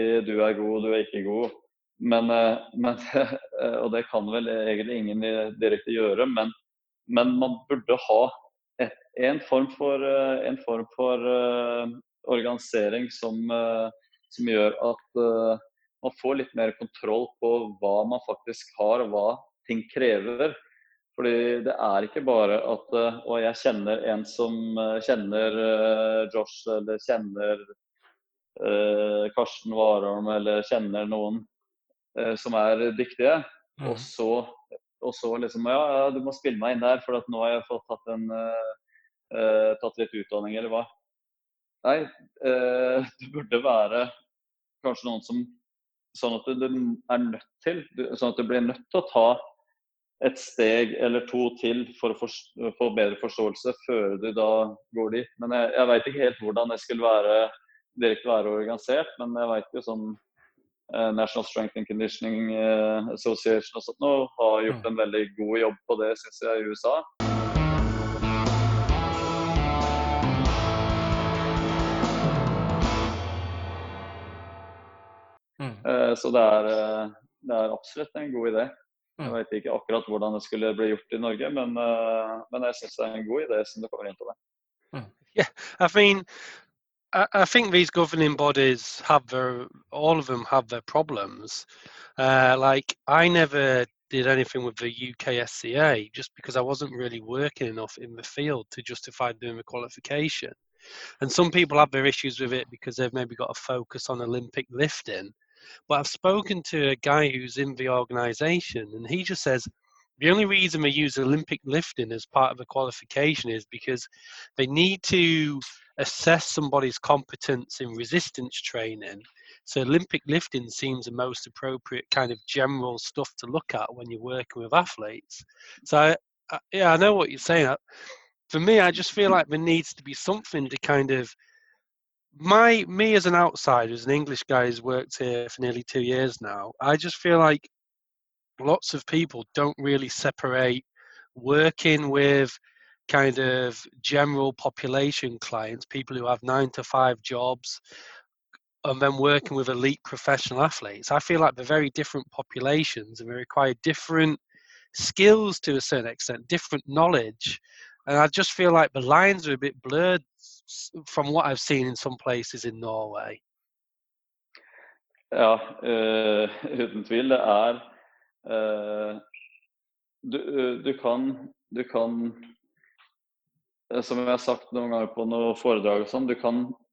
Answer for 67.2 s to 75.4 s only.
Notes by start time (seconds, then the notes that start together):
Already playing: A1 A2 E4 A4 C#5 E5
67.52 D#2 C#4 A4 C#5 E5, kick
67.56 D#3
67.75 A1 A2 E4 A4 C#5 F#5, kick
67.79 open hi-hat
68.21 A1 A2 E4 A4 C#5 E5
68.41 A2 E4 A4 C#5 E5, open hi-hat
68.46 A1, snare
68.89 E2 E3 E4 A4 C#5 E5, kick
69.10 E4 A4 C#5 E5, open hi-hat
69.54 D2 D3 E4 A4 C#5 E5, kick
69.79 E4 A4 C#5 E5, snare
70.22 C2 C3 E4 A4 C#5 G5, mid tom
70.34 floor tom
70.45 A1 A2 E3 E4 A4 C#5 E5, kick, crash
70.50 A3
70.90 kick, crash
71.01 crash
71.12 kick, crash
71.35 crash
71.57 kick, crash
71.68 crash
71.79 kick, crash
72.03 snare
72.24 high tom
72.35 mid tom
72.47 mid tom
72.70 floor tom
72.80 A1 A2 E3 E4 A4 C#5 E5, kick, crash
72.84 A3, snare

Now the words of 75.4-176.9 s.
Mm. Eh, så det er, det er, absolutt en god idé. Jeg mm. vet ikke akkurat hvordan det skulle bli gjort i Norge, men, men jeg syns det er en god idé som det kommer inn på det. Yeah, I mean, I, I think these governing bodies have their, all of them have their problems. Uh, like, I never did anything with the UK SCA just because I wasn't really working enough in the field to justify doing the qualification. And some people have their issues with it because they've maybe got a focus on Olympic lifting. But I've spoken to a guy who's in the organization and he just says the only reason they use Olympic lifting as part of the qualification is because they need to assess somebody's competence in resistance training so Olympic lifting seems the most appropriate kind of general stuff to look at when you're working with athletes. So I, I, yeah, I know what you're saying. For me, I just feel like there needs to be something to kind of my me as an outsider, as an English guy who's worked here for nearly two years now. I just feel like lots of people don't really separate working with kind of general population clients, people who have nine to five jobs, and then working with elite professional athletes. I feel like they're very different populations and they require different skills to a certain extent, different knowledge. And I just feel like the lines are a bit blurred from what I've seen in some places in Norway. Ja, uh, uten tvil. Det er uh, du, uh, du, kan, du kan Som jeg har sagt noen ganger på noen foredrag og sånn, du kan